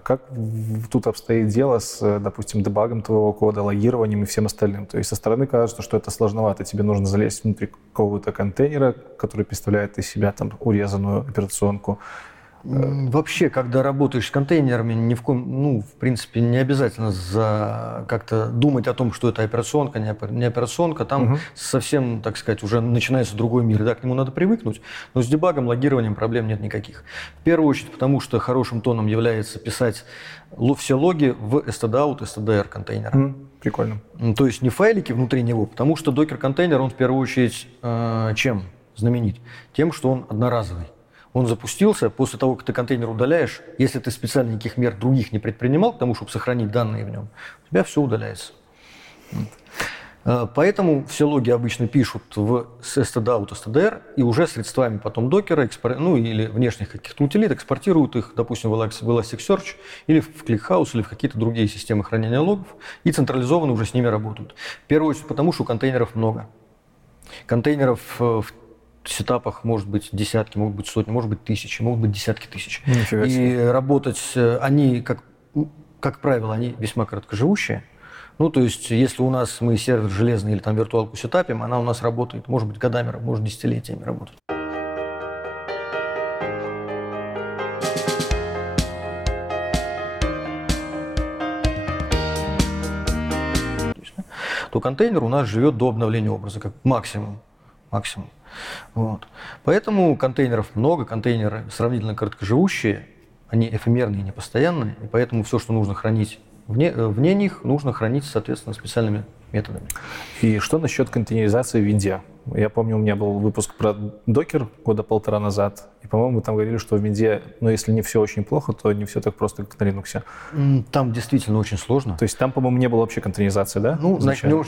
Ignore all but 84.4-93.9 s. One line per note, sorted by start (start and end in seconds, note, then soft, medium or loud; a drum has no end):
84.49 86.36 D#2 soft
84.49 86.36 D#3 soft
84.49 84.70 G4 medium
84.49 84.70 A#4 medium
84.49 84.71 D#5 medium
84.73 84.94 G4 medium
84.73 84.95 A#4 medium
84.73 84.95 D#5 medium
84.96 85.18 G4 medium
84.96 85.18 A#4 medium
84.96 85.18 D#5 medium
85.20 85.42 G4 medium
85.20 85.42 A#4 soft
85.20 85.42 D#5 medium
85.44 85.66 G4 medium
85.44 85.66 A#4 medium
85.44 85.66 D#5 medium
85.68 85.90 G4 medium
85.68 85.90 A#4 medium
85.68 85.90 D5 medium
85.93 86.14 G4 medium
85.93 86.14 A#4 medium
85.93 86.14 D#5 medium
86.16 86.37 G4 medium
86.16 86.37 A#4 medium
86.16 86.37 D#5 medium
86.40 88.27 G#1 medium
86.40 88.27 G#2 medium
86.40 86.62 G4 medium
86.40 86.62 G#4 medium
86.40 86.62 C5 medium
86.63 86.85 G4 medium
86.63 86.85 G#4 medium
86.63 86.85 C5 medium
86.88 87.09 G4 medium
86.88 87.09 G#4 medium
86.88 87.09 D5 medium
87.12 87.33 G4 medium
87.12 87.33 G#4 soft
87.12 87.33 D#5 medium
87.35 87.57 G4 medium
87.35 87.57 G#4 medium
87.35 87.57 A#4 medium
87.58 87.80 G4 medium
87.58 87.80 G#4 medium
87.58 87.81 C5 medium
87.82 88.04 G4 medium
87.82 88.04 G#4 medium
87.82 88.04 D#5 medium
87.82 snare soft
87.96 snare soft
88.06 88.28 G4 medium
88.06 88.28 G#4 medium
88.06 88.28 C5 medium
88.06 snare medium
88.19 snare medium
88.30 90.18 F1 medium
88.30 90.17 F2 medium
88.30 88.52 F4 medium
88.30 88.52 G#4 medium
88.30 88.52 D#5 medium
88.30 kick medium
88.54 88.76 F4 medium
88.54 88.76 G#4 medium
88.54 88.76 C5 medium
88.78 89.00 F4 medium
88.78 89.00 G#4 medium
88.78 89.00 D#5 medium
88.78 kick medium
88.78 snare medium
89.02 89.24 F4 medium
89.02 89.23 G#4 medium
89.02 89.24 D#5 medium
89.26 89.47 F4 medium
89.26 89.47 G#4 medium
89.26 89.47 C5 medium
89.26 kick medium
89.49 89.71 F4 medium
89.49 89.71 G#4 medium
89.49 89.72 D#5 medium
89.73 89.95 F4 medium
89.73 89.95 G#4 medium
89.73 89.95 D#5 medium
89.73 kick medium
89.73 snare medium
89.97 90.19 F4 medium
89.97 90.19 G#4 medium
89.97 90.19 D#5 medium
90.21 92.08 D#2 medium
90.21 92.08 D#3 medium
90.21 90.43 D#4 medium
90.21 90.43 C5 medium
90.21 90.43 D5 medium
90.21 kick medium
90.45 90.67 D#4 medium
90.45 90.67 C5 medium
90.45 90.67 F5 medium
90.69 90.90 D#4 medium
90.69 90.90 C5 medium
90.69 90.91 D5 medium
90.69 kick medium
90.69 snare medium
90.92 91.14 D#4 medium
90.92 91.14 C5 medium
90.92 91.14 D5 medium
91.17 91.38 D#4 medium
91.17 91.38 C5 medium
91.17 91.39 D5 medium
91.17 kick medium
91.40 91.62 D#4 medium
91.40 91.62 C5 medium
91.40 91.62 F5 medium
91.63 91.85 D#4 medium
91.63 91.86 C5 medium
91.63 91.86 D#5 loud
91.63 kick medium
91.63 high tom soft
91.76 mid tom soft
91.87 92.09 D#4 medium
91.87 92.09 C5 medium
91.87 92.09 D5 medium
91.87 mid tom medium
92.00 floor tom medium
92.11 92.45 D#2 medium
92.11 92.79 D#3 medium
92.11 92.33 D#4 medium
92.11 92.33 G4 medium
92.11 92.33 A#4 loud
92.11 kick loud
92.11 crash medium
92.35 92.57 D#4 medium
92.35 92.57 G4 medium
92.35 92.57 A#4 medium
92.35 closed hi-hat medium
92.39 93.05 G3 medium
92.47 92.59 D2 medium
92.58 93.04 D#2 medium
92.58 92.80 D#4 medium
92.58 92.80 G4 medium
92.58 92.81 A#4 medium
92.58 kick loud
92.58 snare loud
92.58 closed hi-hat medium
92.82 93.04 D#4 medium
92.82 93.04 G4 medium
92.82 93.05 A#4 medium
92.82 closed hi-hat medium
93.05 93.52 D#2 medium
93.05 93.28 D#4 medium
93.05 93.28 G4 medium
93.05 93.28 A#4 medium
93.05 kick medium
93.05 closed hi-hat medium
93.10 93.34 A#3 medium
93.30 93.80 C4 medium
93.30 93.52 D#4 medium
93.30 93.52 G4 medium
93.30 93.52 A#4 medium
93.30 closed hi-hat medium
93.53 93.77 A#1 medium
93.53 93.76 D#4 medium
93.53 93.76 G4 medium
93.53 93.76 A#4 medium
93.53 kick loud
93.53 snare loud
93.53 closed hi-hat medium
93.77 93.93 G1 medium
93.77 93.93 A#3 medium
93.77 93.93 D#4 medium
93.77 93.93 G4 medium
93.77 93.93 A#4 medium
93.77 closed hi-hat medium